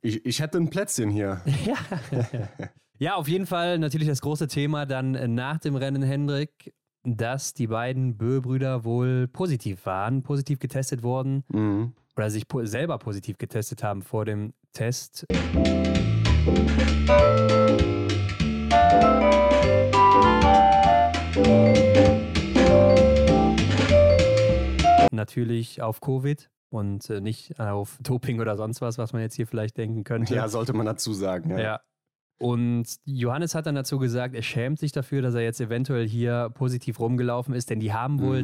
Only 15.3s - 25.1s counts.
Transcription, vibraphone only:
X:1
M:4/4
L:1/8
Q:"Swing" 1/4=197
K:C
V:1 name="Vibraphone"
z8 | z3 d c2 c z | z6 f2 | e d3 c z b2 |
a g3 f z3 | [K:Am] d c3 z4 | d c3 z4 | d c3 z2 f ^d |]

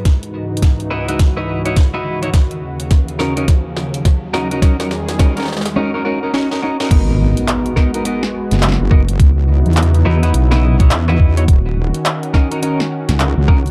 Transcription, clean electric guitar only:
X:1
M:4/4
L:1/16
Q:"Swing 16ths" 1/4=105
K:G#m
V:1 name="Clean electric guitar"
z6 [DEFB] [DEFB] z [DEFB]2 [DEFc] z [DEFB]2 [DEFc] | z6 [CDFA] [CDFA] z6 [CDFA] [CDFA] | [CDFA] [CDFA] z2 [CDFA] [CDFA] z2 [CDFA] [CDFA] [CDFA] [CDFA] [CDFA] [CDFA] [CDFA] [CDFA] | [B,DF]6 [B,DFA] [B,DFA] [B,DFA] z4 z [B,DFA] z |
z6 [DEFB] [DEFB] z [DEFB]2 [DEFc] z [DEFB]2 [DEFc] | z6 [CDFA] [CDFA] [CDFA] z4 z [CDFA] z |]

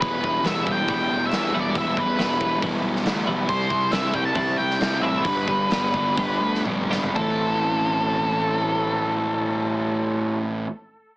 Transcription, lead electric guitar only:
X:1
M:4/4
L:1/16
Q:1/4=132
K:Am
V:1 name="Lead electric guitar"
B4 e2 g2 g3 e3 d2 | e2 B6 z8 | c4 e2 g a3 g4 e2 | B12 z4 |
A16- | A16 |]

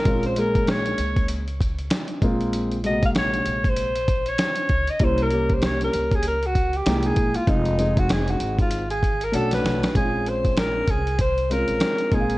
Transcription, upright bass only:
X:1
M:4/4
L:1/16
Q:"Swing 16ths" 1/4=97
K:Gblyd
V:1 name="Upright bass" clef=bass
B,,,6 D,,6 z2 B,,,2- | B,,,6 B,,,6 z2 D,, z | C,,6 D,,6 C,,2 B,,, z | F,,,6 A,,,6 =B,,,2 B,,, z |
B,,,6 C,,4- C,, B,,, z2 B,,,2 |]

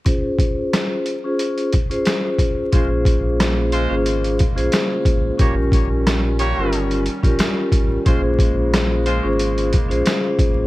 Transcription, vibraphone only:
X:1
M:4/4
L:1/16
Q:"Swing 16ths" 1/4=90
K:Bbdor
V:1 name="Vibraphone"
[DFAc]6 z [DFAc]3 z [DFAc]4- [DFAc] | [DFAc]6 z [DFAc]3 z [DFAc]4- [DFAc] | [DFGB]6 z [DFGB]3 z [DFGB]4- [DFGB] | [DFAc]6 z [DFAc]3 z [DFAc]4- [DFAc] |]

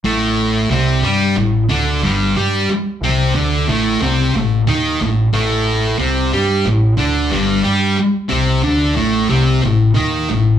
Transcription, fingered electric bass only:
X:1
M:4/4
L:1/8
Q:1/4=91
K:Am
V:1 name="Fingered electric bass" clef=bass
A,,,2 C,, G,, A,,, D,, G,,, G,, | z C,, D,, A,,, C,, A,,, ^D,, A,,, | A,,,2 C,, G,, A,,, D,, G,,, G,, | z C,, D,, A,,, C,, A,,, ^D,, A,,, |]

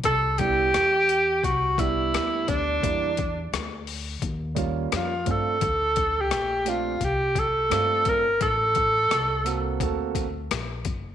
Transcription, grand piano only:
X:1
M:4/4
L:1/8
Q:"Swing 16ths" 1/4=86
K:Dphr
V:1 name="Grand piano"
z [G,=B,D=E] z3 [G,B,DG]3 | [G,B,D=E] z4 [G,B,_DF] z [A,C=DF] | z3 [A,CDF] z2 [A,CDF] z | z3 [B,C^FA] [B,CFA] z3 |]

